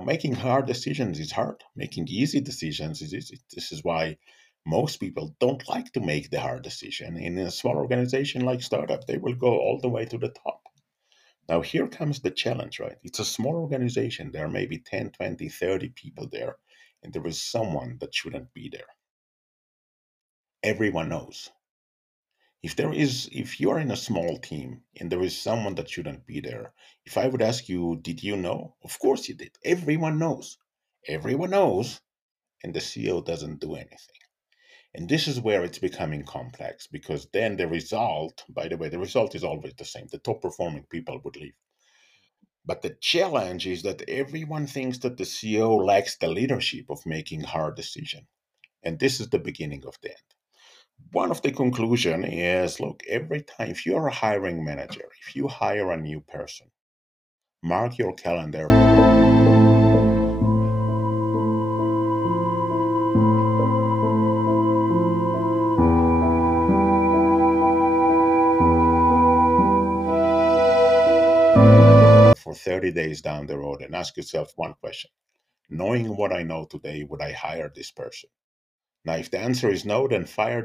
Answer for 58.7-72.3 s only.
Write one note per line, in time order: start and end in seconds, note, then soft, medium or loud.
58.70 60.17 A1 medium
58.70 60.17 A2 medium
58.70 60.41 A2 soft
58.70 58.97 A3 soft
58.70 58.98 C4 soft
58.70 60.05 C4 medium
58.70 60.17 C4 medium
58.70 58.98 E4 soft
58.70 60.09 E4 soft
58.70 60.17 E4 medium
58.70 60.18 A4 soft
58.70 60.17 C5 medium
58.70 60.06 E5 medium
58.70 59.92 A5 medium
58.97 59.42 A3 soft
58.97 59.42 C4 soft
58.97 59.42 E4 soft
59.46 59.90 A3 soft
59.46 59.91 C4 soft
59.46 59.91 E4 soft
59.94 60.38 A3 soft
59.94 60.38 C4 soft
59.94 60.38 E4 soft
60.41 63.12 A2 soft
60.41 65.75 E4 soft
60.41 65.78 C5 soft
60.41 65.74 B5 soft
60.88 61.62 E4 soft
61.34 62.07 A3 soft
61.79 62.52 E4 soft
62.24 62.70 F3 soft
62.70 63.42 E4 soft
63.15 65.74 A2 soft
63.59 64.29 C4 soft
64.03 64.73 A3 soft
64.47 65.17 E4 soft
64.90 65.34 F3 soft
65.34 65.78 E4 soft
65.76 68.55 E2 soft
65.76 71.17 E4 soft
65.76 69.92 B4 medium
65.76 71.17 G5 medium
66.22 66.95 E4 soft
66.69 67.42 G3 soft
67.13 67.60 E4 soft
67.61 68.07 E4 soft
68.09 68.88 E4 soft
68.60 71.51 E2 soft
69.10 69.88 B3 soft
69.58 70.37 G3 soft
70.08 70.55 E4 soft
70.08 71.52 B4 medium
70.08 71.58 E5 medium
71.07 71.55 E4 soft
71.55 72.33 A1 medium
71.55 72.33 A2 soft
71.55 71.77 B3 medium
71.55 71.77 C4 medium
71.55 72.33 B4 medium
71.55 72.33 D5 medium
71.78 72.16 E3 soft
71.78 72.02 A3 soft
71.78 72.01 C4 soft
71.78 72.02 E4 soft
72.01 72.33 A3 soft
72.01 72.25 B3 soft
72.01 72.24 C4 soft
72.01 72.26 C4 soft
72.25 72.33 A3 soft
72.25 72.33 B3 soft
72.25 72.33 C4 soft
72.25 72.33 E4 soft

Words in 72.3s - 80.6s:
for 30 days down the road and ask yourself one question. Knowing what i know today would i hire this person? Now if the answer is no then fire